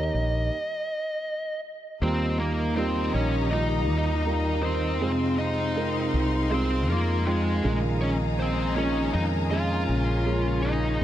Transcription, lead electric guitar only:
Already playing: D#5
2.03 C4 C5
2.40 A#3 A#4
2.76 C4 C5
3.14 C#4 C#5
3.51 D#4 D#5
4.63 C4 C5
5.38 D#4 D#5
6.52 C4 C5
6.90 A#3 A#4
7.25 G#3 G#4
8.01 C#4 C#5
8.39 C4 C5
8.76 C#4 C#5
9.13 D#4 D#5
9.51 F4 F5
10.62 D#4 D#5

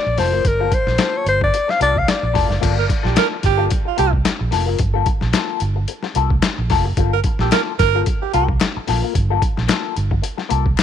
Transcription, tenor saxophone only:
2.79 A#4
3.05 G4
3.18 A#4
3.45 G4
3.87 F4
3.99 G4
7.13 A#4
7.41 G4
7.52 A#4
7.79 A#4
8.22 G4
8.34 F4

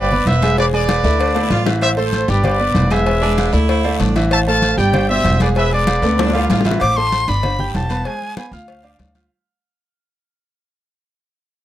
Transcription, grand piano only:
0.12 B3 B4 D5
0.43 G#3 G#4 G#5
0.58 G#3 G#4 G#5
0.73 G#3 G#4 G#5
1.04 A3 A4 D5
1.35 A3 A4 D5
1.66 E3 E4 E5
1.97 A3 A4 C5
2.28 G3 G4 G5
2.60 B3 B4 D5
2.91 G#3 G#4 G#5
3.06 G#3 G#4 G#5
3.22 G#3 G#4 G#5
3.53 A3 A4 D5
3.85 A3 A4 D5
4.16 E3 E4 E5
4.47 A3 A4 C5
4.78 G3 G4 G5
5.10 B2 G4 D5
5.41 G#3 G#4 G#5
5.56 G#3 G#4 G#5
5.72 G#3 G#4 G#5
6.04 A3 A4 D5
6.35 A3 A4 D5
6.65 E3 E4 E5
6.97 A3 A4 A5
7.28 D4 D5 D6
7.59 G4 G5 G6
7.90 B3 B4 B5
8.06 G#3 G#4 G#5
8.37 B3 B4 B5
8.53 F4 F5 F6
8.84 D4 D5 D6
9.15 F4 F5 F6

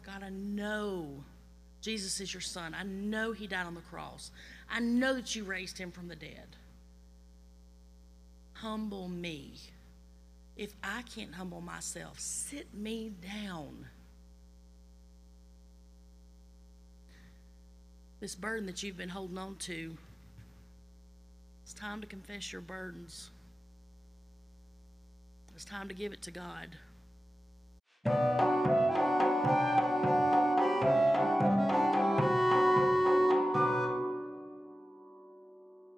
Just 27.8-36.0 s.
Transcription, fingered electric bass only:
28.05 B1
28.65 F#2
29.44 B1
30.03 F#2
30.81 C#2
31.40 G2
32.18 B1
32.76 F#2
33.54 B1

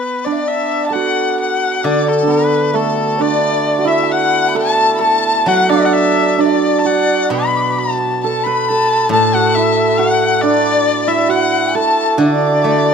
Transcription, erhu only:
Already playing: B4
0.25 D5
0.48 E5
0.86 A5
0.93 F#5
1.40 F#5
1.84 D5
2.09 A4
2.31 B4
2.75 A4
3.21 D5
3.87 E5
4.12 F#5
4.56 A5
5.01 A5
5.48 F#5
5.69 D5
5.85 F#5
5.93 E5
6.40 D5
6.79 A5
6.86 F#5
7.31 B5
7.79 A5
8.24 A5
8.44 B5
8.61 B5
8.69 A5
9.13 A5
9.34 F#5
9.55 E5
9.98 F#5
10.41 D5
11.08 E5
11.30 F#5
11.75 A5
12.20 D5

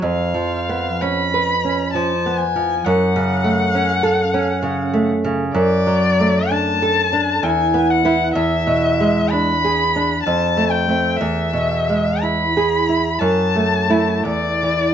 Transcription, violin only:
0.04 F5
1.01 B5
1.93 A5
2.38 G#5
2.84 F#5
5.55 D5
6.51 A5
7.43 G#5
7.90 F#5
8.34 E5
9.31 B5
10.23 A5
10.71 G5
11.17 E5
12.21 B5
13.19 A5
14.24 D5

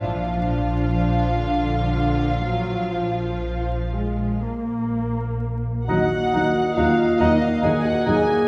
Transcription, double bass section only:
Already playing: A#1
1.44 A#1
2.96 A#1
4.44 A#1
5.89 D#2
6.34 D#2
6.78 D#2
7.21 D#2
7.63 D#2
8.07 D#2

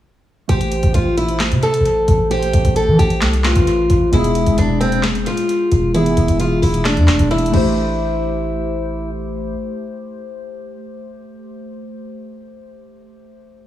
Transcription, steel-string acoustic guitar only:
0.49 G4
0.94 F4
1.17 E4
1.63 A4
2.31 G4
2.76 A4
2.99 G4
3.45 F4
4.13 E4
4.58 D4
4.81 C4
5.27 F4
5.95 E4
6.40 F4
6.62 E4
6.85 D4
7.31 E4
7.54 E4

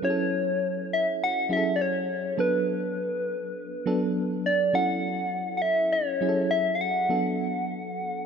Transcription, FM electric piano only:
0.02 F#3 C#4 E4 G#4
0.10 A4
1.49 F#3 C#4 E4 G#4
1.57 A4
2.37 F#3 B3 D4 A4
3.86 F#3 B3 D4 A4
4.73 F#3 C#4 E4 A4
6.21 F#3 C#4 E4 G#4
6.29 A4
7.09 F#3 B3 D4 A4

